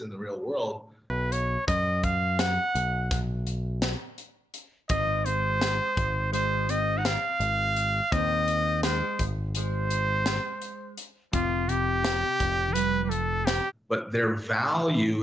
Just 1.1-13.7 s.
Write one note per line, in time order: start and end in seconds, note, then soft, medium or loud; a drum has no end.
1.10 1.56 B1 medium
1.10 1.34 B4 medium
1.32 1.67 C#5 medium
1.32 closed hi-hat medium
1.68 2.57 F#2 medium
1.68 2.05 D#5 medium
1.68 kick medium
1.68 closed hi-hat medium
2.03 2.41 F5 medium
2.03 kick medium
2.03 closed hi-hat medium
2.39 3.20 F#5 medium
2.39 snare loud
2.39 closed hi-hat medium
2.75 3.94 B1 medium
2.75 closed hi-hat medium
3.11 kick medium
3.11 snare soft
3.11 closed hi-hat medium
3.47 closed hi-hat medium
3.82 snare medium
3.82 closed hi-hat medium
4.18 closed hi-hat medium
4.54 closed hi-hat medium
4.89 5.79 G#1 medium
4.89 5.26 C4 medium
4.89 5.27 D#5 medium
4.89 kick medium
4.89 closed hi-hat medium
5.25 6.31 G#3 medium
5.25 6.33 C5 loud
5.25 closed hi-hat medium
5.61 snare loud
5.61 closed hi-hat medium
5.97 7.16 G#1 medium
5.97 kick medium
5.97 closed hi-hat medium
6.32 6.66 G#3 medium
6.32 6.72 C5 medium
6.32 closed hi-hat medium
6.69 6.98 C4 medium
6.69 6.99 D#5 medium
6.69 closed hi-hat medium
6.98 7.05 D#4 medium
6.98 7.07 F#5 medium
7.05 8.12 C4 medium
7.05 8.14 F5 loud
7.05 snare medium
7.05 closed hi-hat medium
7.40 8.00 G#1 medium
7.40 closed hi-hat soft
7.76 closed hi-hat medium
8.12 9.01 D#2 medium
8.12 8.84 C4 medium
8.12 8.83 D#5 loud
8.12 kick loud
8.12 closed hi-hat medium
8.48 closed hi-hat medium
8.83 9.26 G#3 medium
8.83 9.25 C5 medium
8.83 snare loud
8.83 closed hi-hat medium
9.19 10.38 G#1 medium
9.19 kick medium
9.19 closed hi-hat medium
9.55 10.95 G#3 medium
9.55 10.95 C5 medium
9.55 closed hi-hat medium
9.90 closed hi-hat medium
10.26 snare medium
10.26 closed hi-hat medium
10.62 closed hi-hat soft
10.98 closed hi-hat medium
11.33 12.22 F1 medium
11.33 11.66 C3 medium
11.33 11.70 F4 medium
11.33 kick medium
11.33 closed hi-hat medium
11.69 12.74 C3 medium
11.69 12.75 G4 loud
11.69 closed hi-hat medium
12.05 snare loud
12.05 closed hi-hat medium
12.40 13.59 F1 medium
12.40 kick medium
12.40 closed hi-hat medium
12.74 13.03 G3 medium
12.74 13.04 B4 loud
12.74 closed hi-hat medium
13.04 13.09 G3 medium
13.04 13.11 B4 medium
13.09 13.45 F3 medium
13.09 13.47 A4 medium
13.09 closed hi-hat medium
13.45 13.72 C3 medium
13.45 13.72 G4 medium
13.45 snare medium
13.45 closed hi-hat medium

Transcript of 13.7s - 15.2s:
but their value